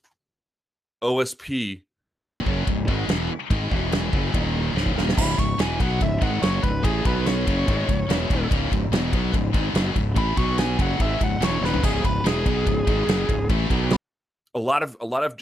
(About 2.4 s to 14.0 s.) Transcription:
2.46 fingered electric bass F#1, distorted electric guitar F#2 C#3 F#3, kick
2.67 fingered electric bass C#1, distorted electric guitar C#2 G#2, kick, ride bell
2.88 fingered electric bass G#1, distorted electric guitar G#2 D#3 G#3, kick
3.08 fingered electric bass E1, distorted electric guitar E2 B2 E3, snare, ride bell
3.50 fingered electric bass G#1, distorted electric guitar G#2 D#3 G#3, kick, ride bell
3.71 fingered electric bass E1, distorted electric guitar E2 B2 E3, kick
3.92 snare, ride bell
4.13 fingered electric bass F#1, distorted electric guitar F#2 C#3 F#3, kick
4.34 fingered electric bass D#1, distorted electric guitar D#2 A#2 D#3, kick, ride bell
4.75 fingered electric bass C#1, distorted electric guitar C#2 G#2 C#3, snare
4.86 kick
4.95 fingered electric bass D#1, distorted electric guitar D#2 A#2 D#3, snare
5.09 snare
5.17 fingered electric bass C#1, distorted electric guitar C#2 G#2 C#3, lead electric guitar B5, kick, crash
5.38 fingered electric bass C#1, distorted electric guitar C#2 G#2, lead electric guitar C#6, kick, ride
5.58 fingered electric bass E1, distorted electric guitar E2 B2 E3, lead electric guitar G#5, snare, ride
5.79 fingered electric bass B1, distorted electric guitar B2 F#3 B3, lead electric guitar F#5, kick, ride
6.01 fingered electric bass C#1, distorted electric guitar C#2 G#2, lead electric guitar E5, kick, ride
6.21 fingered electric bass G#1, distorted electric guitar G#2 D#3 G#3, lead electric guitar F#5, kick, ride
6.42 fingered electric bass F#1, distorted electric guitar F#2 C#3 F#3, lead electric guitar C#5, snare, ride
6.63 fingered electric bass C#1, distorted electric guitar C#2 G#2, lead electric guitar B4, kick, ride
6.83 fingered electric bass A1, distorted electric guitar A2 E3 A3, lead electric guitar G#4, kick, ride
7.04 fingered electric bass B1, distorted electric guitar B2 F#3 B3, lead electric guitar B4, kick, ride
7.26 lead electric guitar C#5, snare, ride
7.46 fingered electric bass F#1, distorted electric guitar F#2 C#3 F#3, kick, ride
7.67 fingered electric bass G#1, distorted electric guitar G#2 D#3 G#3, kick, ride
7.88 fingered electric bass C#1, distorted electric guitar C#2 G#2, kick, ride
8.08 fingered electric bass E1, distorted electric guitar E2 B2 E3, snare, ride
8.30 fingered electric bass D#1, distorted electric guitar D#2 A#2 D#3, kick, ride
8.50 fingered electric bass C#1, distorted electric guitar C#2 G#2 C#3, kick, ride
8.71 fingered electric bass C#1, distorted electric guitar C#2 G#2, kick, ride
8.91 fingered electric bass E1, distorted electric guitar E2 B2 E3, snare, ride
9.13 fingered electric bass B1, distorted electric guitar B2 F#3 B3, kick, ride
9.33 fingered electric bass C#1, distorted electric guitar C#2 G#2, kick, ride
9.53 fingered electric bass G#1, distorted electric guitar G#2 D#3 G#3, kick, ride
9.73 fingered electric bass F#1, distorted electric guitar F#2 C#3 F#3, snare, ride
9.95 fingered electric bass C#1, distorted electric guitar C#2 G#2, kick, ride
10.16 fingered electric bass A1, distorted electric guitar A2 E3 A3, lead electric guitar B5, kick, ride
10.37 fingered electric bass B1, distorted electric guitar B2 F#3 B3, lead electric guitar C#6, kick, ride
10.58 lead electric guitar G#5, snare, ride
10.79 fingered electric bass F#1, distorted electric guitar F#2 C#3 F#3, lead electric guitar F#5, kick, ride
10.99 fingered electric bass G#1, distorted electric guitar G#2 D#3 G#3, lead electric guitar E5, kick, ride
11.20 fingered electric bass C#1, distorted electric guitar C#2 G#2, lead electric guitar F#5, kick, ride
11.41 fingered electric bass E1, distorted electric guitar E2 B2 E3, lead electric guitar C#5, snare, ride
11.61 fingered electric bass D#1, distorted electric guitar D#2 A#2 D#3, lead electric guitar B4, snare
11.74 floor tom
11.83 fingered electric bass C#1, distorted electric guitar C#2 G#2 C#3, lead electric guitar G#4, kick, crash, ride
12.04 fingered electric bass C#1, distorted electric guitar C#2 G#2, lead electric guitar B4, kick, ride
12.24 fingered electric bass E1, distorted electric guitar E2 B2 E3, lead electric guitar G#4, snare, ride
12.46 fingered electric bass B1, distorted electric guitar B2 F#3 B3, kick, ride
12.66 fingered electric bass C#1, distorted electric guitar C#2 G#2, kick, ride
12.87 fingered electric bass G#1, distorted electric guitar G#2 D#3 G#3, kick, ride
13.07 fingered electric bass F#1, distorted electric guitar F#2 C#3 F#3, snare, ride
13.29 fingered electric bass C#1, distorted electric guitar C#2 G#2, kick, ride
13.49 fingered electric bass A1, distorted electric guitar A2 E3 A3, kick, ride
13.70 fingered electric bass B1, distorted electric guitar B2 F#3 B3, kick, ride
13.90 lead electric guitar E5 C#6, snare, ride

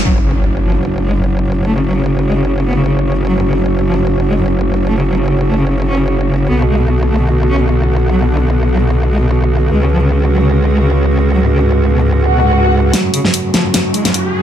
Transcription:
0.05 wobble bass F#1, ambient pad C#3 A3 F#4, cello F#3, impact
0.16 cello F#2
0.25 cello C#3
0.36 cello F#2
0.45 cello F#2
0.56 cello F#2
0.65 cello F3
0.76 cello F#2
0.85 cello F#2
0.96 cello F#2
1.06 cello G#3
1.16 cello F#2
1.26 cello F#2
1.46 cello F#2
1.57 cello F#2
1.66 cello A3
1.77 cello C#3
1.86 cello F#3
1.97 cello C#3
2.06 cello C#3
2.17 cello C#3
2.26 cello G#3
2.37 cello C#3
2.46 cello C#3
2.57 cello C#3
2.67 cello B3
2.78 cello C#3
2.87 cello C#3
3.07 cello C#3
3.18 cello C#3
3.27 cello F#3
3.38 cello F#2
3.47 cello C#3
3.58 cello F#2
3.67 cello F#2
3.78 cello F#2
3.87 cello F3
3.98 cello F#2
4.08 cello F#2
4.18 cello F#2
4.28 cello G#3
4.39 cello F#2
4.48 cello F#2
4.68 cello F#2
4.79 cello F#2
4.88 cello A3
4.99 cello C#3
5.08 cello F#3
5.19 cello C#3
5.28 cello C#3
5.39 cello C#3
5.48 cello A3
5.59 cello C#3
5.69 cello C#3
5.80 cello C#3
5.89 cello C#4
6.00 cello C#3
6.09 cello C#3
6.29 cello C#3
6.40 cello C#3
6.49 wobble bass B1, ambient pad D3 B3, cello B3
6.60 cello B2
6.69 cello G#3
6.80 cello B2
6.89 cello B2
7.00 cello B2
7.10 cello A3
7.21 cello B2
7.30 cello B2
7.41 cello B2
7.50 cello C#4
7.61 cello B2
7.70 cello B2
7.90 cello B2
8.01 cello B2
8.10 cello F#3
8.21 cello B2
8.30 cello D3
8.41 cello B2
8.51 cello B2
8.61 cello B2
8.71 cello F#3
8.82 cello B2
8.91 cello B2
9.02 cello B2
9.11 cello G#3
9.22 cello B2
9.31 cello B2
9.51 cello B2
9.62 cello B2
9.71 wobble bass C#2, ambient pad C#3 G#3 F#4, cello G#3
9.82 cello C#3
9.92 cello F3
10.02 cello C#3
10.12 cello C#3
10.23 cello C#3
10.32 cello F#3
10.43 cello C#3
10.52 cello C#3
10.63 cello C#3
10.72 cello G#3
10.83 cello C#3
10.92 cello C#3
11.12 cello C#3
11.23 cello C#3
11.32 cello F#3
11.43 cello G#2
11.52 cello C#3
11.63 cello G#2
11.73 cello G#2
11.84 cello G#2
11.93 cello B2
12.04 cello G#2
12.13 cello G#2, swell
12.24 cello G#2
12.33 cello B2
12.44 cello G#2
12.53 cello G#2
12.73 cello G#2
12.84 cello G#2
12.93 ambient pad C#3 A3 F#4, cello F#3, snare, closed hi-hat, riser
13.04 cello F#2
13.14 cello C#3, closed hi-hat
13.25 cello F#2, snare
13.34 cello F#2, closed hi-hat
13.45 cello F#2
13.54 cello F3, snare, closed hi-hat
13.65 cello F#2
13.74 cello F#2, snare, closed hi-hat
13.85 cello F#2
13.94 cello G#3, closed hi-hat
14.05 cello F#2, snare, closed hi-hat
14.14 cello F#2, closed hi-hat
14.34 cello F#2

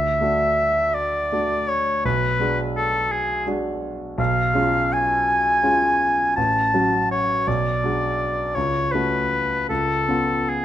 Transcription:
Already playing: grand piano D2, oboe E5
0.21 grand piano A3 D4 F#4
0.94 oboe D5
1.32 grand piano A3 D4 F#4
1.68 oboe C#5
2.05 grand piano B1, oboe B4
2.40 grand piano G#3 D4 F#4
2.76 oboe A4
3.12 oboe G#4
3.46 grand piano G#3 D4 F#4
4.18 grand piano B1, oboe F5
4.54 grand piano G#3 C#4 F4
4.93 oboe G#5
5.63 grand piano G#3 C#4 F4
6.36 grand piano A1, oboe A5
6.73 grand piano F#3 C#4 F#4
7.11 oboe C#5
7.47 grand piano B1, oboe D5
7.84 grand piano G#3 D4 F#4
8.55 grand piano C#2, oboe C#5
8.92 grand piano A3 C#4 F#4, oboe B4
9.69 grand piano C#2, oboe A4
10.08 grand piano B3 C#4 F4
10.49 oboe G#4

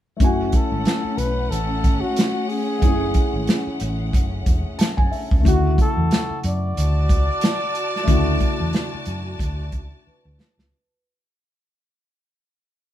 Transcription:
0.17 fingered electric bass F#1, grand piano A3 C#4, kick, closed hi-hat
0.21 string section A3 C#4 F#5, grand piano E4 G#5, flugelhorn F#4
0.52 flugelhorn A4, kick, closed hi-hat
0.72 fingered electric bass G#1
0.85 snare, closed hi-hat
1.04 muted fingered electric bass stroke
1.17 fingered electric bass B1, flugelhorn B4, closed hi-hat
1.50 fingered electric bass A1, flugelhorn A4, closed hi-hat
1.84 fingered electric bass G#1, kick, closed hi-hat
2.01 flugelhorn F#4
2.16 snare, closed hi-hat
2.48 flugelhorn G#4, open hi-hat
2.79 fingered electric bass F#1, grand piano A3 C#4, kick, closed hi-hat
2.84 grand piano E4 G#4
3.14 kick, closed hi-hat
3.33 fingered electric bass G#1
3.47 snare, closed hi-hat
3.67 muted fingered electric bass stroke
3.80 fingered electric bass A1, closed hi-hat
4.13 fingered electric bass F#1, kick, closed hi-hat
4.46 fingered electric bass E1, kick, closed hi-hat
4.79 grand piano A5, muted fingered electric bass stroke, snare, closed hi-hat
4.97 fingered electric bass F#1, grand piano G#5, kick
5.12 grand piano E5, open hi-hat
5.31 fingered electric bass C#2, kick
5.40 grand piano C#3 A3
5.45 fingered electric bass D2, grand piano E4 F#4, flugelhorn F#4, vibraphone C#6, kick, closed hi-hat
5.68 vibraphone E5
5.78 flugelhorn A4, kick, closed hi-hat
5.88 vibraphone F#5
5.97 fingered electric bass E2
6.11 snare, closed hi-hat
6.30 muted fingered electric bass stroke
6.44 fingered electric bass F#2, flugelhorn D5, closed hi-hat
6.77 fingered electric bass D2, string section F#4 D5 A5, closed hi-hat
7.09 fingered electric bass C#2, kick, closed hi-hat
7.41 snare, closed hi-hat
7.75 closed hi-hat
7.96 snare
8.04 fingered electric bass D2, grand piano C#3 A3, kick, closed hi-hat
8.09 grand piano E4 F#4
8.40 kick, closed hi-hat
8.60 fingered electric bass E2
8.73 snare, closed hi-hat
8.94 muted fingered electric bass stroke
9.06 fingered electric bass F#2, closed hi-hat
9.39 fingered electric bass D2, kick, closed hi-hat
9.72 fingered electric bass C#2, kick, closed hi-hat
10.06 vibraphone B4, muted fingered electric bass stroke
10.25 fingered electric bass D2
10.40 snare
10.58 fingered electric bass C#2, snare

